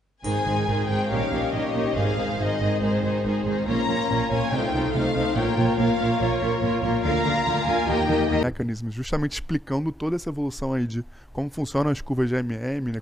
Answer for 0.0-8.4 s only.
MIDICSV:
0, 0, Header, 1, 8, 480
1, 0, Start_track
1, 0, Key_signature, -4, "major"
1, 0, Tempo, 427960
1, 276, Time_signature, 4, 2, 24, 8
1, 4593, Tempo, 420463
1, 9542, End_track
2, 0, Start_track
2, 0, Title_t, "Violin section"
2, 0, Program_c, 0, 48
2, 277, Note_on_c, 0, 80, 59
2, 959, Note_off_c, 0, 80, 0
2, 1008, Note_on_c, 0, 79, 56
2, 1247, Note_off_c, 0, 79, 0
2, 1250, Note_on_c, 0, 77, 57
2, 1718, Note_off_c, 0, 77, 0
2, 1725, Note_on_c, 0, 75, 53
2, 2204, Note_off_c, 0, 75, 0
2, 2206, Note_on_c, 0, 77, 56
2, 2685, Note_off_c, 0, 77, 0
2, 2691, Note_on_c, 0, 75, 62
2, 3165, Note_off_c, 0, 75, 0
2, 3167, Note_on_c, 0, 72, 51
2, 3865, Note_off_c, 0, 72, 0
2, 4113, Note_on_c, 0, 82, 62
2, 4787, Note_off_c, 0, 82, 0
2, 4834, Note_on_c, 0, 80, 62
2, 5076, Note_off_c, 0, 80, 0
2, 5079, Note_on_c, 0, 79, 59
2, 5559, Note_off_c, 0, 79, 0
2, 5561, Note_on_c, 0, 77, 59
2, 6029, Note_off_c, 0, 77, 0
2, 6030, Note_on_c, 0, 79, 57
2, 6513, Note_off_c, 0, 79, 0
2, 6513, Note_on_c, 0, 77, 62
2, 6985, Note_off_c, 0, 77, 0
2, 6992, Note_on_c, 0, 73, 57
2, 7712, Note_off_c, 0, 73, 0
2, 7959, Note_on_c, 0, 82, 66
2, 8629, Note_off_c, 0, 82, 0
2, 8669, Note_on_c, 0, 80, 65
2, 8909, Note_off_c, 0, 80, 0
2, 8919, Note_on_c, 0, 79, 69
2, 9391, Note_on_c, 0, 75, 66
2, 9394, Note_off_c, 0, 79, 0
2, 9542, Note_off_c, 0, 75, 0
2, 9542, End_track
3, 0, Start_track
3, 0, Title_t, "Violin section"
3, 0, Program_c, 1, 48
3, 274, Note_on_c, 1, 68, 41
3, 277, Note_on_c, 1, 72, 40
3, 501, Note_off_c, 1, 68, 0
3, 504, Note_off_c, 1, 72, 0
3, 514, Note_on_c, 1, 68, 31
3, 518, Note_on_c, 1, 72, 35
3, 739, Note_off_c, 1, 68, 0
3, 741, Note_off_c, 1, 72, 0
3, 753, Note_on_c, 1, 68, 36
3, 755, Note_on_c, 1, 72, 33
3, 980, Note_off_c, 1, 68, 0
3, 984, Note_off_c, 1, 72, 0
3, 993, Note_on_c, 1, 68, 36
3, 998, Note_on_c, 1, 72, 38
3, 1235, Note_off_c, 1, 68, 0
3, 1237, Note_off_c, 1, 72, 0
3, 1237, Note_on_c, 1, 73, 39
3, 1238, Note_on_c, 1, 67, 38
3, 1466, Note_off_c, 1, 67, 0
3, 1467, Note_off_c, 1, 73, 0
3, 1479, Note_on_c, 1, 67, 30
3, 1480, Note_on_c, 1, 73, 31
3, 1703, Note_off_c, 1, 67, 0
3, 1708, Note_off_c, 1, 73, 0
3, 1717, Note_on_c, 1, 67, 33
3, 1722, Note_on_c, 1, 73, 36
3, 1942, Note_off_c, 1, 67, 0
3, 1943, Note_off_c, 1, 73, 0
3, 1955, Note_on_c, 1, 67, 39
3, 1957, Note_on_c, 1, 73, 37
3, 2192, Note_on_c, 1, 72, 41
3, 2193, Note_on_c, 1, 68, 46
3, 2195, Note_off_c, 1, 67, 0
3, 2195, Note_off_c, 1, 73, 0
3, 2423, Note_off_c, 1, 72, 0
3, 2424, Note_off_c, 1, 68, 0
3, 2436, Note_on_c, 1, 72, 35
3, 2438, Note_on_c, 1, 68, 37
3, 2667, Note_off_c, 1, 68, 0
3, 2672, Note_off_c, 1, 72, 0
3, 2681, Note_on_c, 1, 68, 33
3, 2686, Note_on_c, 1, 72, 38
3, 2914, Note_off_c, 1, 68, 0
3, 2914, Note_off_c, 1, 72, 0
3, 2927, Note_on_c, 1, 68, 37
3, 2927, Note_on_c, 1, 72, 39
3, 3151, Note_off_c, 1, 68, 0
3, 3151, Note_off_c, 1, 72, 0
3, 3164, Note_on_c, 1, 68, 39
3, 3165, Note_on_c, 1, 72, 43
3, 3392, Note_off_c, 1, 72, 0
3, 3393, Note_off_c, 1, 68, 0
3, 3405, Note_on_c, 1, 72, 31
3, 3406, Note_on_c, 1, 68, 32
3, 3626, Note_off_c, 1, 68, 0
3, 3626, Note_off_c, 1, 72, 0
3, 3639, Note_on_c, 1, 68, 37
3, 3639, Note_on_c, 1, 72, 33
3, 3864, Note_off_c, 1, 68, 0
3, 3866, Note_off_c, 1, 72, 0
3, 3878, Note_on_c, 1, 68, 37
3, 3880, Note_on_c, 1, 72, 35
3, 4110, Note_off_c, 1, 68, 0
3, 4111, Note_off_c, 1, 72, 0
3, 4112, Note_on_c, 1, 65, 44
3, 4113, Note_on_c, 1, 73, 46
3, 4339, Note_off_c, 1, 65, 0
3, 4339, Note_off_c, 1, 73, 0
3, 4352, Note_on_c, 1, 73, 39
3, 4353, Note_on_c, 1, 65, 36
3, 4584, Note_off_c, 1, 65, 0
3, 4586, Note_off_c, 1, 73, 0
3, 4598, Note_on_c, 1, 65, 39
3, 4599, Note_on_c, 1, 73, 40
3, 4828, Note_off_c, 1, 73, 0
3, 4829, Note_off_c, 1, 65, 0
3, 4842, Note_on_c, 1, 73, 38
3, 4843, Note_on_c, 1, 65, 36
3, 5073, Note_off_c, 1, 65, 0
3, 5075, Note_off_c, 1, 73, 0
3, 5081, Note_on_c, 1, 72, 40
3, 5086, Note_on_c, 1, 65, 39
3, 5311, Note_off_c, 1, 72, 0
3, 5317, Note_off_c, 1, 65, 0
3, 5325, Note_on_c, 1, 72, 33
3, 5329, Note_on_c, 1, 65, 32
3, 5539, Note_off_c, 1, 72, 0
3, 5544, Note_off_c, 1, 65, 0
3, 5553, Note_on_c, 1, 72, 35
3, 5557, Note_on_c, 1, 65, 37
3, 5784, Note_off_c, 1, 72, 0
3, 5787, Note_off_c, 1, 65, 0
3, 5798, Note_on_c, 1, 72, 43
3, 5800, Note_on_c, 1, 65, 37
3, 6032, Note_off_c, 1, 72, 0
3, 6033, Note_off_c, 1, 65, 0
3, 6033, Note_on_c, 1, 73, 50
3, 6036, Note_on_c, 1, 70, 50
3, 6264, Note_off_c, 1, 73, 0
3, 6267, Note_off_c, 1, 70, 0
3, 6278, Note_on_c, 1, 73, 40
3, 6281, Note_on_c, 1, 70, 38
3, 6496, Note_off_c, 1, 73, 0
3, 6499, Note_off_c, 1, 70, 0
3, 6510, Note_on_c, 1, 73, 37
3, 6513, Note_on_c, 1, 70, 43
3, 6730, Note_off_c, 1, 70, 0
3, 6730, Note_off_c, 1, 73, 0
3, 6744, Note_on_c, 1, 70, 42
3, 6744, Note_on_c, 1, 73, 44
3, 6965, Note_off_c, 1, 70, 0
3, 6967, Note_off_c, 1, 73, 0
3, 6978, Note_on_c, 1, 70, 48
3, 6981, Note_on_c, 1, 73, 44
3, 7207, Note_off_c, 1, 70, 0
3, 7209, Note_off_c, 1, 73, 0
3, 7221, Note_on_c, 1, 70, 36
3, 7223, Note_on_c, 1, 73, 38
3, 7453, Note_off_c, 1, 70, 0
3, 7459, Note_off_c, 1, 73, 0
3, 7467, Note_on_c, 1, 70, 41
3, 7473, Note_on_c, 1, 73, 42
3, 7688, Note_off_c, 1, 70, 0
3, 7688, Note_off_c, 1, 73, 0
3, 7701, Note_on_c, 1, 73, 43
3, 7702, Note_on_c, 1, 70, 46
3, 7933, Note_off_c, 1, 70, 0
3, 7942, Note_off_c, 1, 73, 0
3, 7943, Note_on_c, 1, 77, 53
3, 7947, Note_on_c, 1, 70, 57
3, 8173, Note_off_c, 1, 70, 0
3, 8175, Note_off_c, 1, 77, 0
3, 8187, Note_on_c, 1, 70, 43
3, 8189, Note_on_c, 1, 77, 44
3, 8401, Note_off_c, 1, 77, 0
3, 8403, Note_off_c, 1, 70, 0
3, 8415, Note_on_c, 1, 77, 43
3, 8417, Note_on_c, 1, 70, 49
3, 8642, Note_off_c, 1, 70, 0
3, 8644, Note_off_c, 1, 77, 0
3, 8656, Note_on_c, 1, 70, 47
3, 8657, Note_on_c, 1, 77, 49
3, 8890, Note_off_c, 1, 70, 0
3, 8898, Note_off_c, 1, 77, 0
3, 8901, Note_on_c, 1, 75, 49
3, 8904, Note_on_c, 1, 70, 49
3, 9129, Note_off_c, 1, 70, 0
3, 9131, Note_off_c, 1, 75, 0
3, 9143, Note_on_c, 1, 70, 36
3, 9144, Note_on_c, 1, 75, 42
3, 9374, Note_off_c, 1, 75, 0
3, 9377, Note_off_c, 1, 70, 0
3, 9388, Note_on_c, 1, 75, 44
3, 9390, Note_on_c, 1, 70, 47
3, 9542, Note_off_c, 1, 70, 0
3, 9542, Note_off_c, 1, 75, 0
3, 9542, End_track
4, 0, Start_track
4, 0, Title_t, "French horn section"
4, 0, Program_c, 2, 60
4, 279, Note_on_c, 2, 56, 38
4, 279, Note_on_c, 2, 60, 39
4, 1202, Note_off_c, 2, 56, 0
4, 1202, Note_off_c, 2, 60, 0
4, 1250, Note_on_c, 2, 55, 40
4, 1251, Note_on_c, 2, 61, 42
4, 2207, Note_off_c, 2, 55, 0
4, 2207, Note_off_c, 2, 61, 0
4, 2211, Note_on_c, 2, 60, 40
4, 2212, Note_on_c, 2, 56, 40
4, 4079, Note_off_c, 2, 60, 0
4, 4080, Note_off_c, 2, 56, 0
4, 4120, Note_on_c, 2, 58, 38
4, 4121, Note_on_c, 2, 61, 42
4, 5075, Note_on_c, 2, 57, 43
4, 5078, Note_off_c, 2, 58, 0
4, 5079, Note_off_c, 2, 61, 0
4, 5079, Note_on_c, 2, 63, 46
4, 6037, Note_off_c, 2, 57, 0
4, 6038, Note_on_c, 2, 58, 45
4, 6039, Note_off_c, 2, 63, 0
4, 6043, Note_on_c, 2, 65, 45
4, 8867, Note_off_c, 2, 65, 0
4, 8904, Note_on_c, 2, 63, 55
4, 9542, Note_off_c, 2, 58, 0
4, 9542, Note_off_c, 2, 63, 0
4, 9542, End_track
5, 0, Start_track
5, 0, Title_t, "Viola section"
5, 0, Program_c, 3, 48
5, 275, Note_on_c, 3, 51, 34
5, 277, Note_on_c, 3, 63, 39
5, 503, Note_off_c, 3, 63, 0
5, 505, Note_off_c, 3, 51, 0
5, 516, Note_on_c, 3, 63, 31
5, 518, Note_on_c, 3, 51, 35
5, 746, Note_off_c, 3, 63, 0
5, 750, Note_off_c, 3, 51, 0
5, 760, Note_on_c, 3, 63, 34
5, 763, Note_on_c, 3, 51, 32
5, 985, Note_off_c, 3, 51, 0
5, 988, Note_off_c, 3, 63, 0
5, 999, Note_on_c, 3, 51, 32
5, 1001, Note_on_c, 3, 63, 35
5, 1224, Note_off_c, 3, 51, 0
5, 1226, Note_off_c, 3, 63, 0
5, 1238, Note_on_c, 3, 51, 37
5, 1240, Note_on_c, 3, 63, 34
5, 1470, Note_off_c, 3, 63, 0
5, 1474, Note_off_c, 3, 51, 0
5, 1483, Note_on_c, 3, 63, 37
5, 1487, Note_on_c, 3, 51, 35
5, 1719, Note_off_c, 3, 63, 0
5, 1721, Note_off_c, 3, 51, 0
5, 1732, Note_on_c, 3, 63, 40
5, 1734, Note_on_c, 3, 51, 40
5, 1956, Note_off_c, 3, 51, 0
5, 1956, Note_off_c, 3, 63, 0
5, 1969, Note_on_c, 3, 63, 36
5, 1970, Note_on_c, 3, 51, 32
5, 2197, Note_off_c, 3, 51, 0
5, 2197, Note_off_c, 3, 63, 0
5, 2210, Note_on_c, 3, 51, 36
5, 2210, Note_on_c, 3, 63, 35
5, 2430, Note_off_c, 3, 63, 0
5, 2432, Note_off_c, 3, 51, 0
5, 2443, Note_on_c, 3, 63, 30
5, 2446, Note_on_c, 3, 51, 33
5, 2674, Note_off_c, 3, 51, 0
5, 2674, Note_off_c, 3, 63, 0
5, 2688, Note_on_c, 3, 51, 33
5, 2688, Note_on_c, 3, 63, 36
5, 2915, Note_off_c, 3, 63, 0
5, 2917, Note_off_c, 3, 51, 0
5, 2929, Note_on_c, 3, 63, 36
5, 2930, Note_on_c, 3, 51, 35
5, 3152, Note_off_c, 3, 51, 0
5, 3155, Note_off_c, 3, 63, 0
5, 3166, Note_on_c, 3, 51, 36
5, 3169, Note_on_c, 3, 63, 39
5, 3398, Note_off_c, 3, 51, 0
5, 3399, Note_off_c, 3, 63, 0
5, 3413, Note_on_c, 3, 51, 34
5, 3413, Note_on_c, 3, 63, 35
5, 3640, Note_off_c, 3, 51, 0
5, 3640, Note_off_c, 3, 63, 0
5, 3652, Note_on_c, 3, 51, 36
5, 3652, Note_on_c, 3, 63, 38
5, 3871, Note_off_c, 3, 51, 0
5, 3874, Note_off_c, 3, 63, 0
5, 3885, Note_on_c, 3, 51, 35
5, 3887, Note_on_c, 3, 63, 32
5, 4114, Note_off_c, 3, 51, 0
5, 4115, Note_off_c, 3, 63, 0
5, 4120, Note_on_c, 3, 58, 39
5, 4121, Note_on_c, 3, 61, 42
5, 4337, Note_off_c, 3, 61, 0
5, 4339, Note_off_c, 3, 58, 0
5, 4350, Note_on_c, 3, 61, 37
5, 4352, Note_on_c, 3, 58, 34
5, 4573, Note_off_c, 3, 58, 0
5, 4575, Note_off_c, 3, 61, 0
5, 4587, Note_on_c, 3, 58, 38
5, 4589, Note_on_c, 3, 61, 38
5, 4815, Note_off_c, 3, 61, 0
5, 4818, Note_off_c, 3, 58, 0
5, 4828, Note_on_c, 3, 61, 38
5, 4831, Note_on_c, 3, 58, 38
5, 5068, Note_off_c, 3, 61, 0
5, 5070, Note_off_c, 3, 58, 0
5, 5078, Note_on_c, 3, 63, 39
5, 5079, Note_on_c, 3, 57, 40
5, 5308, Note_off_c, 3, 63, 0
5, 5310, Note_off_c, 3, 57, 0
5, 5322, Note_on_c, 3, 63, 36
5, 5323, Note_on_c, 3, 57, 41
5, 5549, Note_off_c, 3, 57, 0
5, 5555, Note_off_c, 3, 63, 0
5, 5563, Note_on_c, 3, 57, 44
5, 5567, Note_on_c, 3, 63, 42
5, 5796, Note_off_c, 3, 57, 0
5, 5798, Note_off_c, 3, 63, 0
5, 5812, Note_on_c, 3, 63, 39
5, 5813, Note_on_c, 3, 57, 39
5, 6040, Note_off_c, 3, 57, 0
5, 6040, Note_off_c, 3, 63, 0
5, 6044, Note_on_c, 3, 65, 42
5, 6046, Note_on_c, 3, 58, 43
5, 6267, Note_off_c, 3, 58, 0
5, 6267, Note_off_c, 3, 65, 0
5, 6281, Note_on_c, 3, 58, 35
5, 6281, Note_on_c, 3, 65, 37
5, 6508, Note_off_c, 3, 58, 0
5, 6510, Note_off_c, 3, 65, 0
5, 6522, Note_on_c, 3, 58, 39
5, 6524, Note_on_c, 3, 65, 41
5, 6750, Note_off_c, 3, 58, 0
5, 6750, Note_off_c, 3, 65, 0
5, 6763, Note_on_c, 3, 58, 42
5, 6764, Note_on_c, 3, 65, 43
5, 6988, Note_off_c, 3, 58, 0
5, 6988, Note_off_c, 3, 65, 0
5, 7001, Note_on_c, 3, 65, 44
5, 7002, Note_on_c, 3, 58, 46
5, 7227, Note_off_c, 3, 65, 0
5, 7230, Note_off_c, 3, 58, 0
5, 7240, Note_on_c, 3, 65, 41
5, 7243, Note_on_c, 3, 58, 40
5, 7465, Note_off_c, 3, 65, 0
5, 7466, Note_off_c, 3, 58, 0
5, 7479, Note_on_c, 3, 58, 46
5, 7479, Note_on_c, 3, 65, 45
5, 7702, Note_off_c, 3, 58, 0
5, 7704, Note_off_c, 3, 65, 0
5, 7716, Note_on_c, 3, 58, 39
5, 7718, Note_on_c, 3, 65, 45
5, 7937, Note_off_c, 3, 58, 0
5, 7937, Note_off_c, 3, 65, 0
5, 7951, Note_on_c, 3, 58, 43
5, 7951, Note_on_c, 3, 65, 44
5, 8184, Note_off_c, 3, 58, 0
5, 8184, Note_off_c, 3, 65, 0
5, 8198, Note_on_c, 3, 58, 42
5, 8198, Note_on_c, 3, 65, 46
5, 8418, Note_off_c, 3, 58, 0
5, 8418, Note_off_c, 3, 65, 0
5, 8432, Note_on_c, 3, 58, 40
5, 8432, Note_on_c, 3, 65, 46
5, 8658, Note_off_c, 3, 58, 0
5, 8659, Note_off_c, 3, 65, 0
5, 8672, Note_on_c, 3, 58, 45
5, 8672, Note_on_c, 3, 65, 42
5, 8898, Note_off_c, 3, 58, 0
5, 8905, Note_off_c, 3, 65, 0
5, 8912, Note_on_c, 3, 58, 46
5, 8914, Note_on_c, 3, 67, 49
5, 9133, Note_off_c, 3, 67, 0
5, 9135, Note_off_c, 3, 58, 0
5, 9147, Note_on_c, 3, 67, 43
5, 9149, Note_on_c, 3, 58, 42
5, 9371, Note_off_c, 3, 58, 0
5, 9371, Note_off_c, 3, 67, 0
5, 9385, Note_on_c, 3, 58, 45
5, 9385, Note_on_c, 3, 67, 45
5, 9542, Note_off_c, 3, 58, 0
5, 9542, Note_off_c, 3, 67, 0
5, 9542, End_track
6, 0, Start_track
6, 0, Title_t, "Cello section"
6, 0, Program_c, 4, 48
6, 277, Note_on_c, 4, 44, 40
6, 367, Note_off_c, 4, 44, 0
6, 516, Note_on_c, 4, 44, 38
6, 606, Note_off_c, 4, 44, 0
6, 760, Note_on_c, 4, 44, 42
6, 850, Note_off_c, 4, 44, 0
6, 1003, Note_on_c, 4, 44, 40
6, 1093, Note_off_c, 4, 44, 0
6, 1244, Note_on_c, 4, 46, 44
6, 1334, Note_off_c, 4, 46, 0
6, 1487, Note_on_c, 4, 46, 38
6, 1577, Note_off_c, 4, 46, 0
6, 1726, Note_on_c, 4, 46, 41
6, 1816, Note_off_c, 4, 46, 0
6, 1964, Note_on_c, 4, 46, 38
6, 2054, Note_off_c, 4, 46, 0
6, 2207, Note_on_c, 4, 44, 42
6, 2296, Note_off_c, 4, 44, 0
6, 2450, Note_on_c, 4, 44, 39
6, 2540, Note_off_c, 4, 44, 0
6, 2688, Note_on_c, 4, 44, 40
6, 2778, Note_off_c, 4, 44, 0
6, 2924, Note_on_c, 4, 44, 37
6, 3014, Note_off_c, 4, 44, 0
6, 3163, Note_on_c, 4, 44, 43
6, 3253, Note_off_c, 4, 44, 0
6, 3399, Note_on_c, 4, 44, 45
6, 3489, Note_off_c, 4, 44, 0
6, 3638, Note_on_c, 4, 44, 45
6, 3728, Note_off_c, 4, 44, 0
6, 3880, Note_on_c, 4, 44, 43
6, 3970, Note_off_c, 4, 44, 0
6, 4125, Note_on_c, 4, 46, 38
6, 4215, Note_off_c, 4, 46, 0
6, 4360, Note_on_c, 4, 46, 41
6, 4449, Note_off_c, 4, 46, 0
6, 4601, Note_on_c, 4, 46, 44
6, 4693, Note_off_c, 4, 46, 0
6, 4838, Note_on_c, 4, 46, 38
6, 4930, Note_off_c, 4, 46, 0
6, 5080, Note_on_c, 4, 48, 44
6, 5172, Note_off_c, 4, 48, 0
6, 5318, Note_on_c, 4, 48, 42
6, 5409, Note_off_c, 4, 48, 0
6, 5556, Note_on_c, 4, 48, 46
6, 5648, Note_off_c, 4, 48, 0
6, 5796, Note_on_c, 4, 48, 43
6, 5888, Note_off_c, 4, 48, 0
6, 6034, Note_on_c, 4, 46, 50
6, 6125, Note_off_c, 4, 46, 0
6, 6275, Note_on_c, 4, 46, 47
6, 6366, Note_off_c, 4, 46, 0
6, 6518, Note_on_c, 4, 46, 45
6, 6609, Note_off_c, 4, 46, 0
6, 6755, Note_on_c, 4, 46, 46
6, 6846, Note_off_c, 4, 46, 0
6, 6998, Note_on_c, 4, 46, 43
6, 7090, Note_off_c, 4, 46, 0
6, 7241, Note_on_c, 4, 46, 46
6, 7332, Note_off_c, 4, 46, 0
6, 7476, Note_on_c, 4, 46, 50
6, 7568, Note_off_c, 4, 46, 0
6, 7714, Note_on_c, 4, 46, 52
6, 7806, Note_off_c, 4, 46, 0
6, 7952, Note_on_c, 4, 50, 53
6, 8044, Note_off_c, 4, 50, 0
6, 8197, Note_on_c, 4, 50, 50
6, 8288, Note_off_c, 4, 50, 0
6, 8433, Note_on_c, 4, 50, 47
6, 8524, Note_off_c, 4, 50, 0
6, 8671, Note_on_c, 4, 50, 46
6, 8763, Note_off_c, 4, 50, 0
6, 8916, Note_on_c, 4, 51, 48
6, 9007, Note_off_c, 4, 51, 0
6, 9153, Note_on_c, 4, 51, 51
6, 9245, Note_off_c, 4, 51, 0
6, 9399, Note_on_c, 4, 51, 53
6, 9490, Note_off_c, 4, 51, 0
6, 9542, End_track
7, 0, Start_track
7, 0, Title_t, "Double bass section"
7, 0, Program_c, 5, 48
7, 280, Note_on_c, 5, 32, 42
7, 370, Note_off_c, 5, 32, 0
7, 521, Note_on_c, 5, 32, 37
7, 610, Note_off_c, 5, 32, 0
7, 761, Note_on_c, 5, 32, 39
7, 851, Note_off_c, 5, 32, 0
7, 1003, Note_on_c, 5, 32, 39
7, 1093, Note_off_c, 5, 32, 0
7, 1245, Note_on_c, 5, 34, 44
7, 1335, Note_off_c, 5, 34, 0
7, 1484, Note_on_c, 5, 34, 41
7, 1574, Note_off_c, 5, 34, 0
7, 1725, Note_on_c, 5, 34, 36
7, 1814, Note_off_c, 5, 34, 0
7, 1967, Note_on_c, 5, 34, 38
7, 2057, Note_off_c, 5, 34, 0
7, 2203, Note_on_c, 5, 32, 46
7, 2293, Note_off_c, 5, 32, 0
7, 2442, Note_on_c, 5, 32, 38
7, 2532, Note_off_c, 5, 32, 0
7, 2686, Note_on_c, 5, 32, 45
7, 2775, Note_off_c, 5, 32, 0
7, 2923, Note_on_c, 5, 32, 38
7, 3013, Note_off_c, 5, 32, 0
7, 3163, Note_on_c, 5, 32, 42
7, 3253, Note_off_c, 5, 32, 0
7, 3403, Note_on_c, 5, 32, 42
7, 3492, Note_off_c, 5, 32, 0
7, 3643, Note_on_c, 5, 32, 37
7, 3732, Note_off_c, 5, 32, 0
7, 3881, Note_on_c, 5, 32, 39
7, 3971, Note_off_c, 5, 32, 0
7, 4116, Note_on_c, 5, 34, 48
7, 4206, Note_off_c, 5, 34, 0
7, 4360, Note_on_c, 5, 34, 41
7, 4449, Note_off_c, 5, 34, 0
7, 4597, Note_on_c, 5, 34, 45
7, 4689, Note_off_c, 5, 34, 0
7, 4840, Note_on_c, 5, 34, 40
7, 4931, Note_off_c, 5, 34, 0
7, 5085, Note_on_c, 5, 36, 46
7, 5176, Note_off_c, 5, 36, 0
7, 5325, Note_on_c, 5, 36, 46
7, 5416, Note_off_c, 5, 36, 0
7, 5567, Note_on_c, 5, 36, 46
7, 5658, Note_off_c, 5, 36, 0
7, 5807, Note_on_c, 5, 36, 43
7, 5899, Note_off_c, 5, 36, 0
7, 6042, Note_on_c, 5, 34, 53
7, 6134, Note_off_c, 5, 34, 0
7, 6286, Note_on_c, 5, 34, 42
7, 6377, Note_off_c, 5, 34, 0
7, 6523, Note_on_c, 5, 34, 48
7, 6614, Note_off_c, 5, 34, 0
7, 6759, Note_on_c, 5, 34, 43
7, 6850, Note_off_c, 5, 34, 0
7, 7002, Note_on_c, 5, 34, 51
7, 7093, Note_off_c, 5, 34, 0
7, 7239, Note_on_c, 5, 34, 50
7, 7331, Note_off_c, 5, 34, 0
7, 7477, Note_on_c, 5, 34, 43
7, 7568, Note_off_c, 5, 34, 0
7, 7715, Note_on_c, 5, 34, 46
7, 7806, Note_off_c, 5, 34, 0
7, 7949, Note_on_c, 5, 38, 57
7, 8040, Note_off_c, 5, 38, 0
7, 8194, Note_on_c, 5, 38, 52
7, 8286, Note_off_c, 5, 38, 0
7, 8432, Note_on_c, 5, 38, 53
7, 8523, Note_off_c, 5, 38, 0
7, 8676, Note_on_c, 5, 38, 48
7, 8767, Note_off_c, 5, 38, 0
7, 8908, Note_on_c, 5, 39, 58
7, 9000, Note_off_c, 5, 39, 0
7, 9145, Note_on_c, 5, 39, 51
7, 9236, Note_off_c, 5, 39, 0
7, 9391, Note_on_c, 5, 39, 50
7, 9482, Note_off_c, 5, 39, 0
7, 9542, End_track
8, 0, Start_track
8, 0, Title_t, "Drums"
8, 274, Note_on_c, 9, 81, 30
8, 386, Note_off_c, 9, 81, 0
8, 9542, End_track
0, 0, End_of_file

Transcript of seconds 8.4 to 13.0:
Mechanisms, justamente explicando toda essa evolução aí de como funcionam as curvas de AMM, né?